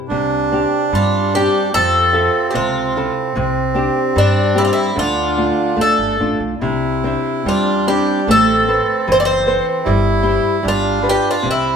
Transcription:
0.08 C2 C3 D4
0.52 C4 D4 G4
0.93 G2 G3 F4
1.34 C4 D4 G4
1.73 F2 F3 C4 A4
2.13 F4 A4 E5
2.51 C3 G4
2.55 C#2 F4
2.97 E4 F4 A4
3.36 C2 C3 C4
3.74 C4 D4 G4
4.16 G2 G3 D4
4.55 C4 D4 E4 G4
4.65 F4
4.73 E4
4.96 D2 D3 D4 F4
5.37 A3 D4 F4
5.77 D2 A3
5.81 A4
5.99 G1
6.20 A1 A3 D4 F4
6.40 B1
6.60 C2 C3 E4
7.04 C4 D4 E5
7.45 E2 G3 D4 F4
7.87 C4 D4 E4 G4
8.27 A1 A3 C4 A4
8.68 A4 B4 C5
9.08 F#1 E3
9.12 C5
9.20 D5
9.25 C5
9.47 A4 B4 C5
9.85 G1 G3 E4
10.23 E4 G4 C5
10.63 G1 G3 D4
10.68 F4
11.02 F4 G4 B4
11.09 G4
11.31 F4
11.43 C2 C3 C4
11.51 E4

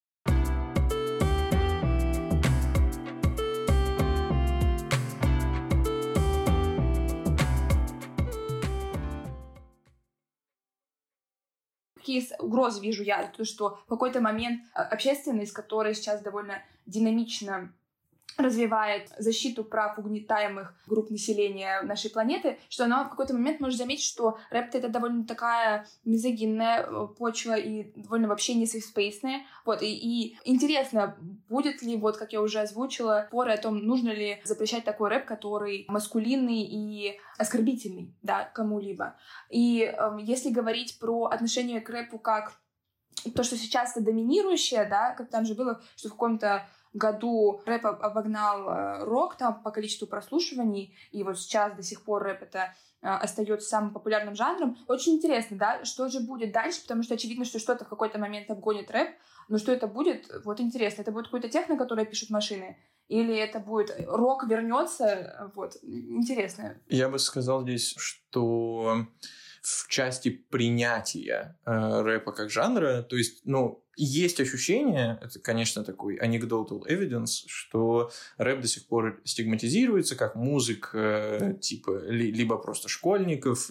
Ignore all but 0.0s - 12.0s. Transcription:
0.26 C2 C3 B3 D4, kick, cross-stick, shaker
0.31 E4
0.45 shaker
0.76 C2, kick, cross-stick, shaker
0.90 A4, shaker
1.07 shaker
1.20 D2 G4, kick, cross-stick, open hi-hat, shaker
1.38 shaker
1.51 E2 E3 B3 D4 F#4 G4, kick, cross-stick, shaker
1.60 G4
1.69 shaker
1.83 B1 E4
2.00 shaker
2.13 shaker
2.31 D2, shaker
2.42 C2 C3 B3 D4, cross-stick, clap, mid tom, open hi-hat, shaker
2.47 E4
2.62 shaker
2.75 kick, cross-stick, shaker
2.92 shaker
3.23 B1, kick, cross-stick, shaker
3.37 A4, shaker
3.54 shaker
3.67 C2 G4, kick, cross-stick, open hi-hat, shaker
3.85 shaker
3.97 D2 D3 A3 C4 G4, kick, cross-stick, shaker
4.02 F4
4.16 shaker
4.30 C2 F4
4.47 shaker
4.61 kick, shaker
4.78 shaker
4.92 cross-stick, clap, mid tom, open hi-hat, shaker
5.09 shaker
5.20 C2 C3 B3 D4, kick, cross-stick, shaker
5.26 E4
5.40 shaker
5.71 C2, kick, cross-stick, shaker
5.85 A4, shaker
6.02 shaker
6.15 D2 G4, kick, cross-stick, open hi-hat, shaker
6.33 shaker
6.46 E2 E3 B3 D4 G4, kick, cross-stick, shaker
6.63 shaker
6.78 B1 E4
6.94 shaker
7.08 shaker
7.26 D2, shaker
7.37 C2 C3 B3 D4, cross-stick, clap, mid tom, open hi-hat, shaker
7.42 E4
7.57 shaker
7.70 kick, cross-stick, shaker
7.88 shaker
8.01 shaker
8.18 B1, kick, cross-stick, shaker
8.26 B4
8.32 A4, shaker
8.49 mid tom, shaker
8.62 C2 G4, kick, cross-stick, clap, open hi-hat, shaker
8.80 shaker
8.92 D2 D3 A3 C4 D4, kick, cross-stick, shaker
8.97 E4
9.03 F4
9.11 shaker
9.25 C2 C4, mid tom, shaker
9.42 shaker
9.55 kick, cross-stick, shaker
9.73 shaker
9.86 kick, cross-stick, clap, mid tom, open hi-hat, shaker
10.04 shaker

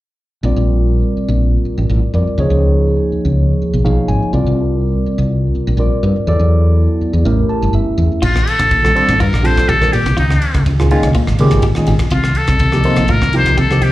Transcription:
0.43 A#1 G3 C4 F4 A#4 D5
0.56 A#1
1.17 muted fretless electric bass stroke
1.28 A#1
1.65 muted fretless electric bass stroke
1.78 A1
1.90 A1
2.14 F2 G3 C4 F4 A#4 D5
2.27 muted fretless electric bass stroke
2.38 C#2 F3 A#3 D#4 G#4 C#5
2.50 C#2
3.12 muted fretless electric bass stroke
3.25 C#2
3.62 muted fretless electric bass stroke
3.73 B1
3.84 B1 F3 A#3 D#4 G#4 C#5 F5
4.08 G#1 G#5
4.22 muted fretless electric bass stroke
4.33 C2 G3 C4 F4 A#4 D5
4.47 C2
5.06 muted fretless electric bass stroke
5.18 C2
5.55 muted fretless electric bass stroke
5.67 A#1
5.77 A#1 G3 C4 F4 A#4 D5
6.03 G2
6.16 muted fretless electric bass stroke
6.27 E2 F#3 B3 E4 A4 D5
6.39 E2
7.01 muted fretless electric bass stroke
7.13 E2
7.24 A1 A3 C#4 E4 G4 A#4
7.49 A5, muted fretless electric bass stroke
7.62 G1
7.73 G1 E5
7.98 E2
8.12 muted fretless electric bass stroke
8.22 A#1 F4, kick, crash
8.36 cross-stick
8.47 A4, ride
8.59 A#1, kick, cross-stick, ride
8.71 A#1, kick, ride
8.83 D3 G3 C4 F4 A4, cross-stick
8.95 D3 G3 C4 F4 A4, ride
9.09 A1, kick, cross-stick, ride
9.19 G2 F4 A4 A#4, kick, ride
9.33 A#1, cross-stick
9.43 D3 G3 C4 F4 A4 C5, ride
9.57 kick, cross-stick, ride
9.69 A#1 G4 A4, kick, ride
9.81 D3 G3 C4 F4 A#4, cross-stick
9.93 A#2 G4, ride
10.06 C2 F4 A4, kick, cross-stick, ride
10.17 C#2 D#4 F4, kick, ride
10.31 cross-stick
10.42 ride
10.54 C#2, kick, cross-stick, ride
10.66 C#2, kick, ride
10.80 A#2 D#3 G#3 C#4 F4, cross-stick
10.91 A#2 D#3 G#3 C#4 F4, ride
11.03 C#2, kick, cross-stick, ride
11.15 A#2 C#4 F4, kick, ride
11.27 G#1, cross-stick
11.39 A#2 C#3 D#3 G#3 C#4 G4, ride
11.51 G#1, kick, cross-stick, ride
11.62 G4, kick, ride
11.75 A#2 D#3 G#3 C#4 G#4, muted fretless electric bass stroke, cross-stick
11.87 G#1 G4, ride
11.99 C#4 F4, muted fretless electric bass stroke, kick, cross-stick, ride
12.10 C2 F4, kick, ride
12.24 cross-stick
12.35 A4, ride
12.47 C2, kick, cross-stick, ride
12.59 C2, kick, ride
12.72 C3 F3 A#3 D#4 G4, cross-stick
12.84 C3 F3 A#3 D#4 F4, ride
12.96 A#1, kick, cross-stick, ride
13.08 A2 D#4 F4 A4 A#4, kick, ride
13.21 C2, cross-stick
13.33 C3 F3 A#3 D#4 G4, ride
13.37 C5
13.46 kick, cross-stick, ride
13.57 C2 G4 A4, kick, ride
13.71 C3 F3 A#3 D#4 G4, cross-stick
13.81 C3 G4, ride

